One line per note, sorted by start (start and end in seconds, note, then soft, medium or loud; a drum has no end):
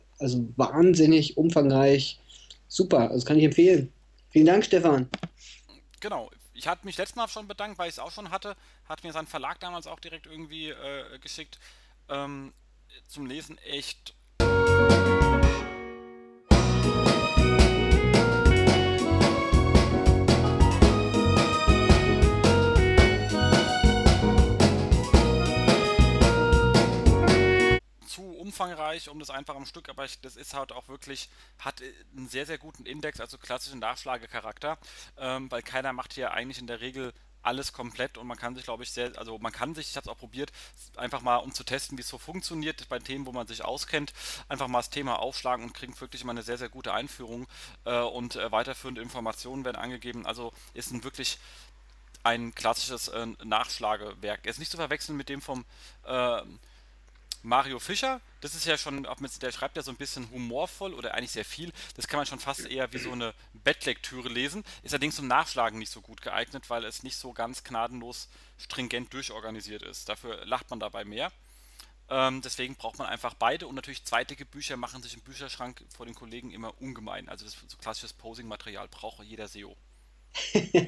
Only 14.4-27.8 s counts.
14.40 14.60 F#1 loud
14.40 14.68 A#3 medium
14.40 14.68 C#4 medium
14.40 14.68 F#4 medium
14.40 14.69 A#4 medium
14.40 15.95 A#4 loud
14.40 15.42 C#5 medium
14.40 15.42 C#6 medium
14.66 14.85 F#1 medium
14.66 closed hi-hat medium
14.78 14.95 A#3 medium
14.78 14.96 C#4 medium
14.78 14.96 F#4 medium
14.78 14.96 C#5 medium
14.88 15.14 F#2 loud
14.88 snare loud
14.88 closed hi-hat medium
15.04 15.26 A#3 medium
15.04 15.26 C#4 medium
15.04 15.21 E4 medium
15.04 15.26 F#4 medium
15.04 15.26 A#4 loud
15.04 15.20 C#5 medium
15.04 closed hi-hat soft
15.21 15.38 C#2 medium
15.21 15.32 C#4 medium
15.21 15.32 A#4 medium
15.21 kick medium
15.21 closed hi-hat medium
15.32 15.43 A#3 medium
15.32 15.43 C#4 medium
15.32 15.43 F#4 medium
15.32 15.44 C#5 loud
15.43 15.59 G#4 medium
15.43 kick loud
15.43 crash medium
15.60 16.37 A#3 medium
15.60 16.37 F#4 medium
16.50 16.85 B1 loud
16.50 16.73 F#3 medium
16.50 16.73 A#3 medium
16.50 16.73 B3 medium
16.50 16.73 D#4 medium
16.50 16.74 F#4 medium
16.50 18.09 D#5 loud
16.50 18.09 D#6 loud
16.50 kick loud
16.50 snare loud
16.50 crash loud
16.82 17.17 F#3 medium
16.82 17.17 A#3 medium
16.82 17.17 B3 medium
16.82 17.17 D#4 medium
16.82 17.18 G#4 loud
16.82 closed hi-hat medium
16.95 17.03 A#1 medium
17.06 17.43 D#4 medium
17.06 snare loud
17.06 closed hi-hat medium
17.22 muted picked electric bass stroke soft
17.37 17.54 B1 medium
17.37 17.60 F#3 medium
17.37 17.60 A#3 medium
17.37 17.61 B3 medium
17.37 17.61 D#4 medium
17.37 17.61 F#4 medium
17.37 kick medium
17.37 closed hi-hat medium
17.41 17.98 F#4 loud
17.59 17.93 A#1 loud
17.59 kick loud
17.59 snare loud
17.59 closed hi-hat loud
17.75 18.03 F#3 medium
17.75 18.03 A#3 medium
17.75 18.04 B3 medium
17.75 18.03 D#4 medium
17.75 18.04 G#4 medium
17.91 kick medium
17.91 closed hi-hat medium
17.97 18.20 G#4 loud
18.04 18.12 B1 medium
18.13 18.39 A#1 loud
18.13 18.43 F#3 medium
18.13 18.43 A#3 medium
18.13 18.45 B3 medium
18.13 18.45 D#4 medium
18.13 18.44 F#4 medium
18.13 snare loud
18.13 closed hi-hat loud
18.19 18.48 A#4 loud
18.30 snare soft
18.44 18.96 F#1 loud
18.44 18.86 F#3 medium
18.44 18.86 A#3 medium
18.44 18.86 C#4 medium
18.44 18.87 E4 medium
18.44 18.87 F#4 medium
18.44 20.39 C#5 loud
18.44 20.40 C#6 loud
18.44 kick loud
18.44 closed hi-hat medium
18.51 18.69 F#4 loud
18.56 closed hi-hat medium
18.67 snare loud
18.67 closed hi-hat medium
18.73 19.00 F#4 loud
18.98 19.34 F#3 medium
18.98 19.34 A#3 medium
18.98 19.33 C#4 medium
18.98 19.34 E4 medium
18.98 19.34 F#4 medium
18.98 closed hi-hat medium
19.06 19.53 E4 medium
19.11 19.19 F#1 loud
19.21 snare loud
19.21 closed hi-hat medium
19.38 muted picked electric bass stroke soft
19.52 19.94 E1 medium
19.52 19.76 F#3 medium
19.52 19.76 A#3 medium
19.52 19.76 C#4 medium
19.52 19.76 E4 medium
19.52 19.76 F#4 medium
19.52 kick medium
19.52 closed hi-hat medium
19.75 kick medium
19.75 snare loud
19.75 closed hi-hat medium
19.91 20.19 F#3 loud
19.91 20.19 A#3 medium
19.91 20.19 C#4 medium
19.91 20.19 E4 medium
19.91 20.19 F#4 loud
20.06 20.24 F#1 medium
20.06 kick loud
20.06 closed hi-hat medium
20.27 20.53 E1 medium
20.27 20.69 F#3 medium
20.27 20.69 A#3 medium
20.27 20.69 C#4 medium
20.27 20.69 E4 medium
20.27 20.69 F#4 loud
20.27 snare loud
20.27 closed hi-hat loud
20.44 20.60 G#4 medium
20.44 20.61 G#5 medium
20.44 snare soft
20.49 20.62 G#4 medium
20.60 20.77 F#1 medium
20.60 20.71 C#4 medium
20.60 20.71 A#4 medium
20.60 20.65 A#4 medium
20.60 20.65 A#5 medium
20.60 kick medium
20.60 closed hi-hat medium
20.65 20.76 B4 medium
20.65 20.76 B5 medium
20.71 20.97 A#3 medium
20.71 20.97 F#4 medium
20.71 closed hi-hat medium
20.75 20.82 C#5 medium
20.75 20.83 C#6 loud
20.81 21.16 G#1 loud
20.81 21.04 G#3 medium
20.81 21.04 B3 medium
20.81 21.04 D#4 medium
20.81 21.04 E4 medium
20.81 21.04 G#4 loud
20.81 22.73 D#5 loud
20.81 22.73 D#6 loud
20.81 kick loud
20.81 snare loud
20.81 closed hi-hat medium
21.13 21.48 G#3 medium
21.13 21.48 B3 medium
21.13 21.48 D#4 medium
21.13 21.48 E4 medium
21.13 21.48 A#4 loud
21.13 closed hi-hat medium
21.25 21.34 F#1 medium
21.36 21.71 D#4 medium
21.36 snare loud
21.36 closed hi-hat medium
21.52 muted picked electric bass stroke soft
21.52 closed hi-hat medium
21.67 21.85 G#1 medium
21.67 21.91 G#3 medium
21.67 21.91 B3 medium
21.67 21.91 D#4 medium
21.67 21.91 E4 medium
21.67 22.26 F#4 loud
21.67 21.91 G#4 medium
21.67 kick medium
21.67 closed hi-hat medium
21.89 22.24 F#1 loud
21.89 kick loud
21.89 snare loud
21.89 closed hi-hat loud
22.06 22.34 G#3 medium
22.06 22.34 B3 medium
22.06 22.34 D#4 medium
22.06 22.34 E4 medium
22.06 22.34 G#4 medium
22.22 22.48 G#4 medium
22.22 kick loud
22.22 closed hi-hat medium
22.33 22.41 G#1 medium
22.43 22.69 F#1 medium
22.43 22.84 G#3 medium
22.43 22.84 B3 medium
22.43 22.84 D#4 medium
22.43 22.84 E4 medium
22.43 22.84 A#4 medium
22.43 22.79 A#4 loud
22.43 snare loud
22.43 closed hi-hat loud
22.60 snare soft
22.76 22.93 F#1 medium
22.76 22.99 F#4 loud
22.76 kick medium
22.76 closed hi-hat medium
22.97 23.31 G#1 loud
22.97 23.20 G#3 medium
22.97 23.20 B3 medium
22.97 23.20 D#4 medium
22.97 23.20 F#4 medium
22.97 23.14 F#4 loud
22.97 23.20 G#4 medium
22.97 24.52 F#5 loud
22.97 24.53 F#6 loud
22.97 kick loud
22.97 snare loud
22.97 closed hi-hat medium
23.29 23.64 G#3 medium
23.29 23.64 B3 medium
23.29 23.64 D#4 medium
23.29 23.64 F#4 medium
23.29 23.64 B4 medium
23.29 closed hi-hat medium
23.33 23.82 D#4 medium
23.41 23.50 F#1 medium
23.52 snare loud
23.52 closed hi-hat medium
23.68 muted picked electric bass stroke soft
23.68 closed hi-hat soft
23.83 24.00 G#1 medium
23.83 24.06 G#3 medium
23.83 24.07 B3 medium
23.83 24.06 D#4 medium
23.83 24.07 F#4 medium
23.83 24.07 A#4 medium
23.83 kick medium
23.83 closed hi-hat medium
24.06 24.18 F#1 loud
24.06 kick loud
24.06 snare loud
24.06 closed hi-hat loud
24.21 24.34 A#1 medium
24.21 24.49 G#3 medium
24.21 24.50 B3 medium
24.21 24.50 D#4 medium
24.21 24.49 F#4 medium
24.21 24.50 A#4 loud
24.38 kick loud
24.38 closed hi-hat medium
24.49 24.57 G#1 loud
24.59 24.84 F#1 medium
24.59 25.00 G#3 medium
24.59 25.00 B3 medium
24.59 25.00 D#4 medium
24.59 24.70 E4 medium
24.59 25.00 F#4 medium
24.59 25.00 G#4 loud
24.59 24.71 E5 medium
24.59 snare loud
24.59 closed hi-hat loud
24.71 24.78 F#4 medium
24.71 24.78 F#5 medium
24.77 24.92 G#4 medium
24.77 24.91 G#5 medium
24.77 snare soft
24.91 25.00 A#1 medium
24.91 24.96 A#4 medium
24.91 24.96 A#5 medium
24.91 kick medium
24.91 closed hi-hat medium
24.97 25.07 B4 medium
24.97 25.07 B5 medium
25.03 25.14 C#5 medium
25.03 closed hi-hat medium
25.08 25.14 C#6 medium
25.13 25.47 B1 loud
25.13 25.35 A#3 medium
25.13 25.35 B3 medium
25.13 25.36 D#4 medium
25.13 25.36 F#4 medium
25.13 25.35 A#4 loud
25.13 26.71 D#5 loud
25.13 26.71 D#6 loud
25.13 kick loud
25.13 snare loud
25.13 closed hi-hat medium
25.40 25.48 F4 medium
25.45 25.79 A#3 medium
25.45 25.79 B3 medium
25.45 25.79 D#4 medium
25.45 25.80 F#4 medium
25.45 25.68 F#4 medium
25.45 25.79 A#4 medium
25.45 closed hi-hat medium
25.56 25.65 A#1 medium
25.68 26.25 G#4 medium
25.68 snare loud
25.68 closed hi-hat medium
25.83 muted picked electric bass stroke soft
25.83 closed hi-hat medium
25.98 26.16 B1 medium
25.98 26.22 A#3 medium
25.98 26.22 B3 medium
25.98 26.22 D#4 medium
25.98 26.22 F#4 medium
25.98 26.22 G#4 medium
25.98 kick medium
25.98 closed hi-hat medium
26.21 26.54 A#1 medium
26.21 27.08 A#4 loud
26.21 kick medium
26.21 snare loud
26.21 closed hi-hat loud
26.37 26.65 A#3 medium
26.37 26.65 B3 medium
26.37 26.64 D#4 medium
26.37 26.65 F#4 medium
26.37 26.65 A#4 medium
26.52 kick medium
26.52 closed hi-hat medium
26.63 26.71 B1 medium
26.73 26.99 A#1 medium
26.73 27.04 A#3 medium
26.73 27.06 B3 medium
26.73 27.06 D#4 medium
26.73 27.04 F#4 medium
26.73 27.06 A#4 medium
26.73 snare loud
26.73 closed hi-hat loud
26.91 snare soft
27.05 27.56 F#1 loud
27.05 27.47 A#3 medium
27.05 27.47 C#4 medium
27.05 27.47 E4 medium
27.05 27.47 F#4 medium
27.05 27.12 A4 medium
27.05 27.79 C#5 medium
27.05 27.79 C#6 loud
27.05 kick loud
27.05 closed hi-hat medium
27.12 27.50 A#4 loud
27.23 27.30 F4 medium
27.27 27.79 F#4 loud
27.27 snare loud
27.27 closed hi-hat medium
27.58 27.79 A#3 medium
27.58 27.79 C#4 medium
27.58 27.79 E4 medium
27.58 27.79 F#4 medium
27.58 27.79 A#4 medium
27.58 closed hi-hat medium
27.71 27.79 A#1 loud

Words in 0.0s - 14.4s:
also wahnsinnig umfangreich. Super, also kann ich empfehlen. Vielen Dank, Stefan. Genau. Ich hatte mich letztes Mal schon bedankt, weil ich es auch schon hatte. Hat mir sein Verlag damals auch direkt irgendwie äh, geschickt. Ähm, zum Lesen echt